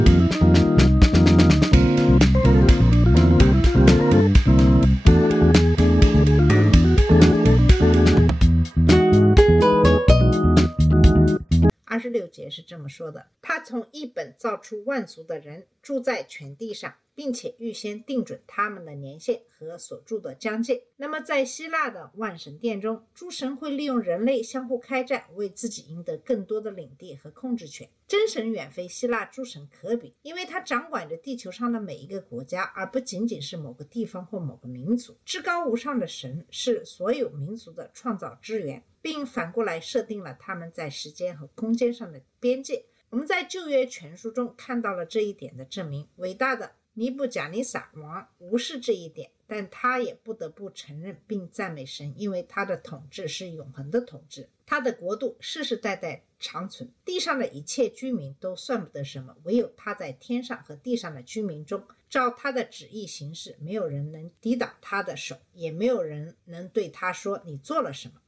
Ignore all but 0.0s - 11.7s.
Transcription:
Already playing: tonewheel organ D#3 G3 A#3
0.06 fingered electric bass F2, tonewheel organ F4, kick, ride
0.20 tonewheel organ E4
0.30 muted fingered electric bass stroke, snare
0.35 tonewheel organ D#4
0.41 fingered electric bass F2, tonewheel organ D#3 G3 A#3 F4
0.54 snare
0.65 muted fingered electric bass stroke
0.77 fingered electric bass C2, snare
1.02 kick, snare
1.12 fingered electric bass F2, tonewheel organ D#3 G3 A#3 F4, snare
1.26 snare
1.39 snare
1.49 fingered electric bass D2, snare
1.62 snare
1.71 fingered electric bass C2, tonewheel organ D3 A#3 C4 F4, kick, ride, crash
1.97 muted fingered electric bass stroke, snare, ride
2.08 fingered electric bass C2
2.21 snare, ride
2.35 tonewheel organ C5
2.43 fingered electric bass C2, tonewheel organ D3 A#3 C4 F4 A#4, ride
2.54 tonewheel organ A4
2.62 tonewheel organ G4
2.69 tonewheel organ F4, kick, snare, ride
2.80 fingered electric bass A#1, tonewheel organ A#3
2.92 tonewheel organ D4, ride
3.06 tonewheel organ F4
3.14 fingered electric bass E2, tonewheel organ D3 A#3 C4 E4 F4, snare, ride
3.31 tonewheel organ F4
3.40 fingered electric bass C2, tonewheel organ G4, kick, ride
3.54 tonewheel organ E4
3.64 tonewheel organ F4, kick, snare, ride
3.74 fingered electric bass C2, tonewheel organ D3 A#3 C4 F4 G4
3.87 tonewheel organ A4, snare, ride
4.00 tonewheel organ A#4, muted fingered electric bass stroke
4.11 fingered electric bass G2, tonewheel organ A4, ride
4.35 kick, snare, ride
4.46 fingered electric bass C2, tonewheel organ D3 A#3 C4 E4
4.59 snare, ride
4.82 fingered electric bass C2, ride
5.05 fingered electric bass E2, tonewheel organ E3 A3 D4 F#4 A4, kick, ride
5.30 tonewheel organ G#4, muted fingered electric bass stroke, ride
5.42 fingered electric bass E2
5.54 snare, ride
5.77 fingered electric bass E2, tonewheel organ E3 A3 D4 G#4, snare, ride
6.02 muted fingered electric bass stroke, kick, ride
6.14 fingered electric bass D2
6.26 tonewheel organ G#4, ride
6.39 tonewheel organ F4
6.49 fingered electric bass G#2, tonewheel organ E3 A3 D4 F#4, ride
6.61 tonewheel organ A3
6.72 fingered electric bass E2, tonewheel organ D4, kick, ride
6.84 tonewheel organ F#4
6.98 tonewheel organ G#4, kick, ride
7.09 fingered electric bass E2, tonewheel organ E3 A3 D4 G#4 A4
7.20 tonewheel organ F#4, snare, ride
7.32 tonewheel organ G#4, muted fingered electric bass stroke
7.45 fingered electric bass B1, tonewheel organ A4, ride
7.59 tonewheel organ D4
7.69 tonewheel organ F#4, kick, snare, ride
7.80 fingered electric bass E2, tonewheel organ E3 A3 D4 F#4 A4
7.94 tonewheel organ G#4, ride
8.06 snare
8.17 fingered electric bass E2, mid tom
8.29 floor tom
8.41 fingered electric bass E2, kick, closed hi-hat
8.65 closed hi-hat
8.77 fingered electric bass E2
8.87 tonewheel organ E3 G#3 D#4 F#4, snare, closed hi-hat
8.92 nylon-string guitar F#4
9.12 fingered electric bass G#2, closed hi-hat
9.37 nylon-string guitar G#4, kick, snare, closed hi-hat
9.48 fingered electric bass E2
9.58 tonewheel organ E3 G#3 D#4 G#4, nylon-string guitar B4, closed hi-hat
9.72 muted fingered electric bass stroke
9.84 fingered electric bass E2, nylon-string guitar C#5, snare, closed hi-hat
10.08 fingered electric bass B1, nylon-string guitar D#5, kick, closed hi-hat
10.20 tonewheel organ E3 G#3 D#4 F#4
10.32 closed hi-hat
10.44 fingered electric bass E2
10.57 snare, closed hi-hat
10.79 fingered electric bass D#2, closed hi-hat
10.91 tonewheel organ E3 G#3 D#4 F#4
11.04 kick, closed hi-hat
11.15 fingered electric bass D#2
11.28 closed hi-hat
11.40 muted fingered electric bass stroke
11.51 fingered electric bass E2, closed hi-hat
11.62 tonewheel organ E3 G#3 D#4 G#4

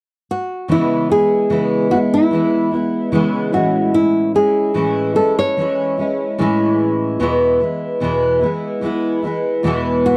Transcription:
0.31 nylon-string guitar F#4
0.68 steel-string acoustic guitar C#3 E3 G#3 B3 E4, nylon-string guitar E4
1.09 steel-string acoustic guitar G#3 B3 E4, nylon-string guitar G#4
1.50 steel-string acoustic guitar C#3 E3 G#3 B3 E4
1.90 steel-string acoustic guitar G#3 B3 E4, nylon-string guitar F#4
2.14 nylon-string guitar E4
2.31 steel-string acoustic guitar E3 G#3 B3 E4
2.72 steel-string acoustic guitar G#3 B3 E4
3.12 steel-string acoustic guitar C#3 E3 G#3 B3 E4
3.53 steel-string acoustic guitar A2 E3 G#3 C#4 E4, nylon-string guitar F#4
3.94 nylon-string guitar E4
4.34 steel-string acoustic guitar G#3 C#4 E4, nylon-string guitar G#4
4.74 steel-string acoustic guitar A2 E3 G#3 C#4 E4
5.15 steel-string acoustic guitar G#3 C#4 E4, nylon-string guitar A4
5.39 nylon-string guitar C#5
5.57 steel-string acoustic guitar E3 G#3 C#4 E4
5.98 steel-string acoustic guitar G#3 C#4 E4
6.38 steel-string acoustic guitar A2 E3 G#3 C#4 E4
7.20 steel-string acoustic guitar E2 B2 E3 G#3 B3 E4
7.60 steel-string acoustic guitar E3 G#3 B3 E4
8.00 steel-string acoustic guitar E2 B2 E3 G#3 B3 E4
8.41 steel-string acoustic guitar E3 G#3 B3 E4
8.81 steel-string acoustic guitar E3 G#3 B3 E4
9.22 steel-string acoustic guitar E3 G#3 B3 E4
9.63 steel-string acoustic guitar E2 B2 E3 G#3 B3 E4
10.06 nylon-string guitar F#4

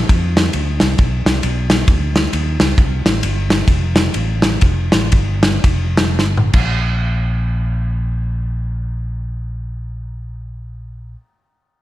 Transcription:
0.09 fingered electric bass F2, kick, ride
0.37 snare, ride
0.53 fingered electric bass D2, ride
0.80 fingered electric bass C2, snare, ride
0.98 fingered electric bass B1, kick, ride
1.25 fingered electric bass C2, snare, ride
1.43 fingered electric bass B1, ride
1.70 snare, ride
1.88 fingered electric bass D2, kick, ride
2.16 snare, ride
2.33 fingered electric bass D#2, ride
2.60 fingered electric bass C#2, snare, ride
2.78 fingered electric bass C2, kick, ride
3.05 fingered electric bass A1, snare, ride
3.23 fingered electric bass G1, ride
3.50 snare, ride
3.68 fingered electric bass F1, kick, ride
3.96 snare, ride
4.14 fingered electric bass A1, ride
4.42 snare, ride
4.61 fingered electric bass F1, kick, ride
4.92 fingered electric bass A1, snare, ride
5.12 fingered electric bass G1, kick, ride
5.43 snare, ride
5.64 fingered electric bass F1, kick, ride
5.97 snare, ride
6.19 fingered electric bass G1, snare
6.37 mid tom
6.53 fingered electric bass A#1, kick, crash

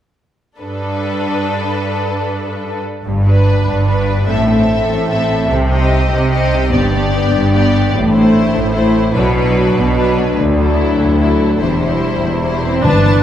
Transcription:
0.59 cello section G2, viola section D4, violin section A4 B4
3.04 double bass section G1, cello section G2, harp G2
3.24 viola section D4, harp G4, violin section B4
3.47 harp D5
3.65 double bass section G1, cello section G2, harp G5
3.86 viola section D4, violin section B4, harp B4
4.08 harp G4
4.26 double bass section A1, cello section A2, harp A2, viola section C4, violin section A4 E5
4.47 viola section C4, harp E4, violin section A4 E5
4.70 harp C5
4.87 double bass section A1, cello section A2, harp E5
5.08 viola section C4, harp A4, violin section A4 E5
5.31 harp E4
5.49 double bass section C2, cello section C3, harp C3
5.69 viola section C4, harp D#4, violin section G4 D#5
5.92 harp C5
6.10 double bass section C2, cello section C3, harp D#5
6.31 viola section C4, violin section G4 D#5, harp G4
6.52 harp D#4
6.71 double bass section G1, timpani G2, cello section G2, harp G2, viola section B3, violin section G4 D5
6.92 viola section B3, harp D4, violin section G4 D5
7.14 harp B4
7.32 double bass section G1, cello section G2, harp D5
7.52 viola section B3, violin section G4 D5, harp G4
7.74 harp D4
7.92 double bass section A1, cello section A2, harp A2
8.12 viola section A3, harp C4, violin section E4 C5
8.35 harp A4
8.54 double bass section A1, cello section A2, harp C5
8.73 viola section A3, violin section E4 C5, harp E4
8.95 harp C4
9.14 double bass section B1, cello section B2, harp B2, viola section F#3, violin section D4 B4
9.35 viola section F#3, harp B3, violin section D4 B4
9.57 harp F#4
9.75 double bass section B1, cello section B2, harp B4
9.95 viola section F#3, violin section D4 B4, harp D4
10.18 harp B3
10.35 cello section D2, double bass section D2, harp D3
10.57 viola section F#3, harp A3, violin section E4 A4
10.79 harp F#4
10.97 cello section D2, double bass section D2, harp A4
11.19 viola section F#3, harp E4, violin section E4 A4
11.40 harp A3
11.59 double bass section E1, cello section E2, harp E3, viola section G3, violin section E4 C5
11.79 viola section G3, violin section E4 C5, harp E4
12.02 harp C5
12.21 double bass section E1, cello section E2, harp E5
12.42 viola section G3, violin section E4 C5, harp G4
12.64 viola section C4, harp E4
12.82 double bass section G1, cello section G2, timpani G2, harp G2, viola section D4, violin section B4 A5
13.04 harp B3, violin section B4 A5

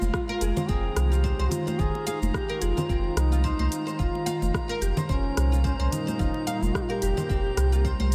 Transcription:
Already playing: ambient pad D#3 G#3 A#3 D#4 F4 A#4, duduk F4, synth texture A#5
0.01 sub bass F1, high conga, cabasa
0.14 kick, cross-stick, cabasa
0.29 oud A#4
0.41 sub bass F1, oud G#4, closed hi-hat, cabasa
0.56 oud C5, low conga, cabasa
0.69 sub bass F1, oud C4, duduk G#4, kick, muted conga, cabasa
0.74 ambient pad C5
0.96 sub bass C2, cross-stick, closed hi-hat, cabasa
1.04 duduk G#4
1.11 oud F4, duduk G4, cabasa
1.24 oud C5, kick, cabasa
1.39 sub bass C2, oud C5
1.51 duduk F4, closed hi-hat, low conga, cabasa
1.67 oud C5, high conga, cabasa
1.79 sub bass F1, oud F4, duduk G#4, kick, low conga, cabasa
1.95 muted conga
2.07 duduk G#4, oud F5, closed hi-hat, muted conga, cabasa
2.22 sub bass F1, high conga, cabasa
2.34 duduk G4, kick, cross-stick, cabasa
2.49 oud A#4
2.61 sub bass F1, duduk F4, oud G#4, closed hi-hat, cabasa
2.77 oud C5, low conga, cabasa
2.89 sub bass F1, oud C4, kick, cabasa
3.16 sub bass C2, duduk D#4, cross-stick, closed hi-hat, cabasa
3.32 oud F4, high conga, cabasa
3.44 duduk D#4, oud C5, kick, cabasa
3.59 sub bass C2, oud C5, high conga
3.72 closed hi-hat, muted conga, cabasa
3.87 oud C5, cabasa
3.99 sub bass F1, ambient pad A#2, oud F4, duduk F4, kick, cabasa
4.12 ambient pad A#3, muted conga
4.26 ambient pad G3 A#4, oud F5, closed hi-hat, muted conga, cabasa
4.42 sub bass F1, high conga, cabasa
4.54 kick, cross-stick, cabasa
4.69 oud A#4
4.81 sub bass F1, oud G4, closed hi-hat, cabasa
4.97 oud C5, low conga, cabasa
5.09 sub bass F1, duduk C#4, oud C5, kick, muted conga, cabasa
5.37 sub bass C2, cross-stick, closed hi-hat, cabasa
5.52 oud F4, cabasa
5.64 oud C5, kick, cabasa
5.80 sub bass C2, oud C5
5.92 duduk D#4, closed hi-hat, low conga, cabasa
6.07 oud C5, high conga, cabasa
6.19 sub bass F1, oud F4, kick, low conga, cabasa
6.34 muted conga
6.47 oud F5, closed hi-hat, muted conga, cabasa
6.62 sub bass F1, duduk F4, high conga, cabasa
6.75 duduk G4, kick, cross-stick, cabasa
6.82 duduk F4
6.90 duduk G4, oud A#4
7.02 sub bass F1, oud G4, closed hi-hat, cabasa
7.17 oud C5, low conga, cabasa
7.29 sub bass F1, oud C4, kick, cabasa
7.57 sub bass C2, cross-stick, closed hi-hat, cabasa
7.72 oud F4, high conga, cabasa
7.85 oud C5, kick, cabasa
8.00 sub bass C2, oud C5, high conga

